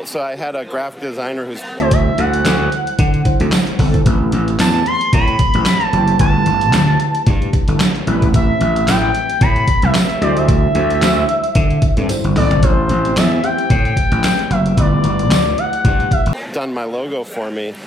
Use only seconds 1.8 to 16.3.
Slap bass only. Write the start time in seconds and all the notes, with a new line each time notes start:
Already playing: D2
2.18 D2
2.45 D2
2.99 D3
3.40 D2
3.79 G1
4.06 A1
4.33 A1
4.59 E2
5.13 A2
5.55 A1
5.93 F#1
6.20 G1
6.46 G1
6.73 D2
7.27 G2
7.68 G1
8.07 A1
8.61 A1
8.88 A1
9.41 A2
9.83 C2
10.21 D2
10.75 D2
11.02 D2
11.55 D3
11.97 G2
12.24 G1
12.36 A1
12.51 G1
12.63 A1
12.89 A1
13.16 E2
13.70 A2
14.12 A1
14.50 F#1
14.77 G1
15.04 G1
15.31 D2
15.85 G2
16.26 G1